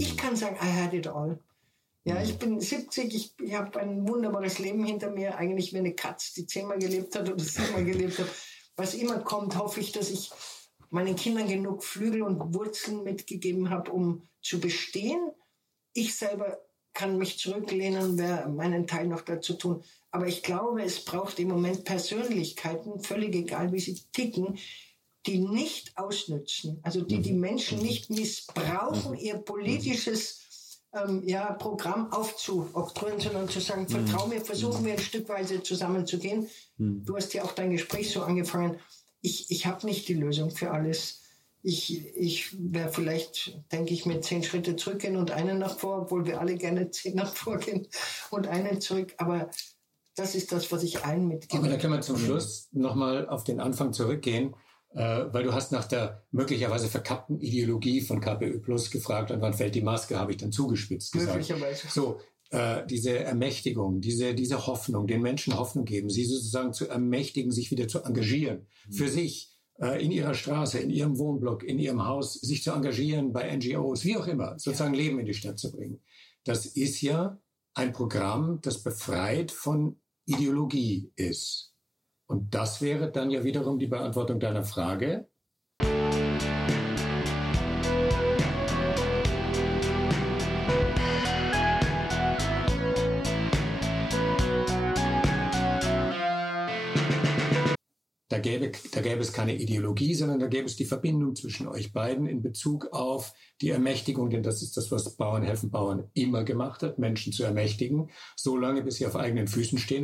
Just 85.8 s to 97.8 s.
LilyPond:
<<
  \new Staff \with { instrumentName = "Analog synth lead" } { \time 6/8 \key e \dorian \tempo 4. = 70 a'4. r4. | r8 b'4 cis''4 b'8 | g'2~ g'8 b'8~ | \key e \mixolydian b'8 fis''8 gis''4 fis''8 e''8 |
b'4 r4. b'8~ | b'8 fis''8 gis''4 fis''8 e''8 | f''4 r4. b'8 | }
  \new Staff \with { instrumentName = "Overdriven electric guitar" } { \time 6/8 \key e \dorian <fis a d'>8 <fis a d'>8 <fis a d'>8 <fis a d'>8 <fis a d'>8 <fis a d'>8 | <g b e'>8 <g b e'>8 <g b e'>8 <g b e'>8 <g b e'>8 <g b e'>8 | <g b e'>8 <g b e'>8 <g b e'>8 <g b e'>8 <g b e'>8 <g b e'>8 | \key e \mixolydian b4 e'8 b8 e'8 b8 |
cis'4 e'8 cis'8 e'8 cis'8 | fis4 cis'8 fis8 cis'8 fis8 | f4 a8 f8 a8 f8 | }
  \new Staff \with { instrumentName = "Fingered electric bass" } { \clef bass \time 6/8 \key e \dorian d,4 d,8 a,8 d,8 d,8 | e,,4 e,,8 e,,8 e,,8 e,,8 | e,,4 e,,8 b,,8 e,,8 e,,8 | \key e \mixolydian e,,8 e,,8 e,,8 e,,8 e,,8 gis,,8 |
a,,8 a,,8 a,,8 a,,8 a,,8 a,,8 | b,,8 b,,8 b,,8 b,,8 b,,8 b,,8 | r2. | }
  \new DrumStaff \with { instrumentName = "Drums" } \drummode { \time 6/8 <hh bd>8 hh8 hh8 <hh sn>8 hh8 hh8 | <hh bd>8 hh8 <hh bd>8 <hh sn>8 hh8 hh8 | <hh bd>8 hh8 hh8 <hh sn>8 hh8 sn16 bd16 | <cymc bd>8 hh8 hh8 <hh bd sn>8 hh8 hh8 |
<hh bd>8 hh8 hh8 <hh bd sn>8 hh8 hh8 | <hh bd>8 hh8 hh8 <hh bd sn>8 hh8 hh8 | r4. sn16 sn16 sn16 sn16 sn16 sn16 | }
>>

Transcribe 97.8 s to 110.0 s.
Da gäbe, da gäbe es keine Ideologie, sondern da gäbe es die Verbindung zwischen euch beiden in Bezug auf die Ermächtigung, denn das ist das, was Bauern helfen Bauern immer gemacht hat, Menschen zu ermächtigen, so lange, bis sie auf eigenen Füßen stehen.